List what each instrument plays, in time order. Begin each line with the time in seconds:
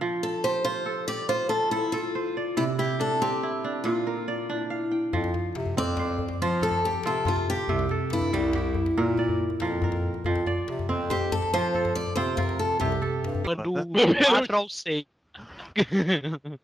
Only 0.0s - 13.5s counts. Already playing: kora D4 A#4 D5 F5
0.01 kora F3
0.23 steel-string acoustic guitar A4
0.44 kora G4, steel-string acoustic guitar C5
0.65 kora F4, steel-string acoustic guitar C5
0.86 kora A4
1.07 kora G4, steel-string acoustic guitar D5
1.29 kora F4, steel-string acoustic guitar C5
1.49 kora F4, steel-string acoustic guitar A4
1.71 steel-string acoustic guitar E4, kora A4
1.92 steel-string acoustic guitar F4, kora A4
2.15 kora C5
2.37 kora D5
2.57 kora C3, steel-string acoustic guitar E4
2.79 kora E4, steel-string acoustic guitar G4
3.00 kora D4, steel-string acoustic guitar A4
3.22 kora C4, steel-string acoustic guitar G4
3.43 kora E4
3.64 kora D4
3.84 kora A#2, steel-string acoustic guitar F4
4.07 kora A#4
4.28 kora D5
4.50 kora D4, steel-string acoustic guitar E4
4.70 kora F5
4.91 kora G5
5.13 bass clarinet F2, kora F3, djembe bass
5.24 djembe slap
5.34 djembe tone
5.55 bass clarinet C3, djembe slap
5.66 djembe tone, djembe bass
5.76 bass clarinet F2, kora C4, steel-string acoustic guitar D5, djembe slap
5.87 djembe slap
5.97 kora C5, djembe slap, djembe tone
6.18 djembe bass
6.29 djembe slap, djembe tone
6.40 bass clarinet F3, kora F3 F4, steel-string acoustic guitar C5, djembe slap
6.61 kora A4, steel-string acoustic guitar A4, djembe tone
6.71 djembe bass
6.82 steel-string acoustic guitar G4, djembe slap
6.93 djembe slap, djembe tone
7.03 bass clarinet C3, kora C4 F4, steel-string acoustic guitar A4, djembe slap
7.14 djembe slap
7.25 kora F4, steel-string acoustic guitar F4, djembe tone, djembe bass
7.36 djembe slap
7.50 steel-string acoustic guitar G4
7.57 djembe tone
7.68 bass clarinet C2, kora C3, djembe bass
7.79 djembe slap
7.89 kora A4, djembe tone
8.10 bass clarinet G2, steel-string acoustic guitar E4, djembe slap
8.21 djembe tone, djembe bass
8.32 bass clarinet C2, kora G3, steel-string acoustic guitar E4, djembe slap
8.44 djembe slap
8.53 kora G4, djembe slap, djembe tone
8.74 djembe bass
8.86 djembe slap, djembe tone
8.97 bass clarinet A#2, kora A#2 A#4, djembe slap
9.17 kora D5, djembe tone
9.28 djembe bass
9.40 djembe slap
9.50 djembe slap, djembe tone
9.60 bass clarinet F2, kora F3 A#4, djembe slap
9.71 djembe slap
9.82 kora A#4, djembe tone, djembe bass
9.92 djembe slap
10.14 djembe tone
10.24 bass clarinet F2, kora F3, djembe bass
10.35 djembe slap
10.46 kora D5, djembe tone
10.67 bass clarinet C3, djembe slap
10.79 djembe tone, djembe bass
10.89 bass clarinet F2, kora C4, djembe slap
11.00 djembe slap
11.10 steel-string acoustic guitar G4, kora C5, djembe slap, djembe tone
11.32 steel-string acoustic guitar A4, djembe bass
11.42 djembe slap, djembe tone
11.53 bass clarinet F3, kora F3 F4, steel-string acoustic guitar C5, djembe slap
11.74 kora A4, djembe tone
11.85 djembe slap, djembe bass
11.95 steel-string acoustic guitar D5, djembe slap
12.07 djembe slap, djembe tone
12.15 bass clarinet C3, kora C4 F4, steel-string acoustic guitar C5, djembe slap
12.27 djembe slap
12.37 kora F4, steel-string acoustic guitar A#4, djembe tone, djembe bass
12.49 djembe slap
12.59 steel-string acoustic guitar A4
12.71 djembe tone
12.80 bass clarinet C2, kora C3, steel-string acoustic guitar G4, djembe bass
12.92 djembe slap
13.02 kora A4, djembe slap, djembe tone
13.13 djembe slap
13.23 bass clarinet G2, djembe slap
13.35 djembe tone, djembe bass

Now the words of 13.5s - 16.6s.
último do, né? do 4 ao 6.